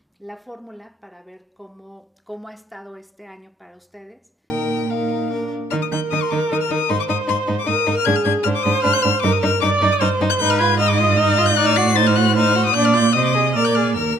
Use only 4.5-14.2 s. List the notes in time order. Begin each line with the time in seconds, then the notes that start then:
Already playing: A#2 D#4 A#4 G5
4.89 D#4 A#4 F5
5.30 D4 A#4
5.71 D#3 D#4 A#4 F6
5.82 D#6
5.92 D#3 D#4 G6
6.11 D#3 D#4 D#6
6.22 C6
6.31 D#3 D#4 D6
6.51 D#3 D#4 D#6
6.61 F6
6.70 D#3 D#4 D#6
6.89 G#2 D#4 C5 C6
7.00 D6
7.09 G#2 D#4 D#6
7.27 G#2 D#4 C6
7.48 G#2 D#4
7.59 D6
7.66 G#2 D#4 A#4 D#6
7.87 G#2 D#4
7.97 F6
8.05 G#2 D4 G#4 G#6
8.16 F6
8.25 G#2 D4 G#6
8.43 G#2 D4 C5 F6
8.55 D6
8.63 G#2 D4 D#6
8.82 G#2 D4 F6
8.94 G6
9.02 G#2 D4 F6
9.22 G2 D#4 A#4 D6
9.32 D#6
9.42 G2 D#4 F6
9.61 G2 D#4 D5 D6
9.81 G2 D#4
9.92 D#6
10.00 G2 D#4 C5 F6
10.20 G2 D#4
10.30 G6
10.40 G#2 D#4 B4 G6
10.50 F6
10.59 F4 G#6
10.79 D#4 D#5 F6
10.89 D6
10.97 F4 D#6
11.17 D#4 F6
11.38 F4
11.46 G6
11.56 A2 D#4 D5 F#6
11.66 F6
11.76 F#4 C7
11.96 D#4 C5 A6
12.07 F6
12.16 F#4 F#6
12.35 D#4 C5 F6
12.55 F#4
12.65 D#6
12.74 A#2 D4 D5 G6
12.85 F6
12.94 F4 G6
13.13 C3 C5 D#5 D#6
13.24 D6
13.33 G#4 D#6
13.54 A#2 A#4 D5 F6
13.65 G6
13.75 G#4 F6
13.95 D#2 A#4 F6